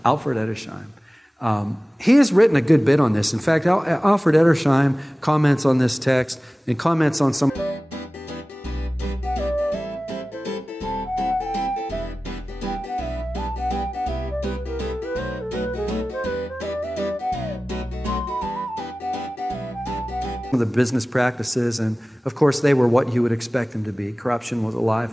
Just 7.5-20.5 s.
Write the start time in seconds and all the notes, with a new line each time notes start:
7.55 E2 E3 G3 B3 D4 E4 G4 B4 D5
7.91 E3 G3 B3 D4 E4 G4 B4
8.14 B3 D4 G4
8.27 E3 G3 B3 D4 E4 G4 B4
8.49 B3 D4 G4
8.64 B1 E3 G3 B3 D4 E4 G4 B4
8.99 E3 G3 B3 D4 E4 G4 B4
9.23 B3 D4 G4 F#5
9.36 E3 G3 B3 D4 E4 G4 B4 D5
9.58 B3 D4 G4
9.72 A1 E3 G3 C4 E4 A4 E5
10.08 E3 G3 C4 E4 A4
10.32 C4 E4 A4 C5
10.45 E3 G3 C4 E4 A4
10.68 C4 E4 A4
10.80 E1 E3 G3 C4 E4 A4 A5
11.06 F#5
11.17 E3 G3 C4 E4 A4
11.40 C4 E4 A4 G#5
11.46 G5
11.54 E3 G3 C4 E4 A4
11.76 C4 E4 A4
11.89 E1 E3 G3 B3 D4 E4 G4 B4 E5
12.25 E3 G3 B3 D4 E4 G4 B4
12.48 B3 D4 G4
12.61 E3 G3 B3 D4 E4 G4 B4
12.66 G5
12.84 B3 D4 G4 F#5
12.98 B1 E3 G3 B3 D4 E4 G4 B4 E5
13.35 E3 G3 B3 D4 E4 G4 B4 A5
13.56 B3 D4 G4 F#5
13.70 E3 G3 B3 D4 E4 G4 B4 G5
13.93 B3 D4 G4 F#5
14.06 C2 C3 G3 B3 E4 G4 E5
14.31 D5
14.42 C3 G3 B3 E4 G4 B4
14.65 B3 E4 G4 A#4
14.79 C3 G3 B3 E4 G4 A4
15.02 B3 E4 G4 B4
15.15 B1 B2 F#3 A3 D#4 F#4 B4 C5
15.41 A4
15.51 B2 F#3 A3 D#4 F#4 B4
15.73 A3 D#4 F#4 G#4
15.88 B2 F#3 A3 D#4 F#4 A4 B4
16.09 A3 D#4 F#4 C5
16.24 E2 E3 G3 B3 D4 E4 G4 B4
16.49 C5
16.60 E3 G3 B3 D4 E4 G4 B4 D#5
16.66 D5
16.82 B3 D4 G4 E5
16.96 E3 G3 B3 D4 E4 G4 B4 D5
17.19 B3 D4 G4 F#5
17.32 B1 B2 F#3 A3 D#4 F#4 B4
17.69 B2 F#3 A3 D#4 F#4 B4
17.91 A3 D#4 F#4
18.05 B2 F#3 A3 D#4 F#4 B4 C6
18.27 A3 D#4 F#4 B5
18.41 E2 E3 G3 B3 D4 E4 G4 B4 A5
18.56 B5
18.68 A5
18.77 E3 G3 B3 D4 E4 G4 B4 G5
19.00 B3 D4 G4 F#5
19.13 E3 G3 B3 D4 E4 G4 B4 G5
19.37 B3 D4 G4 F#5
19.49 B1 E3 G3 B3 D4 E4 G4 B4 F#5
19.54 E5
19.74 G5
19.86 E3 G3 B3 D4 E4 G4 B4 A5
20.08 B3 D4 G4 F#5
20.21 E3 G3 B3 D4 E4 G4 B4 G5
20.43 B3 D4 G4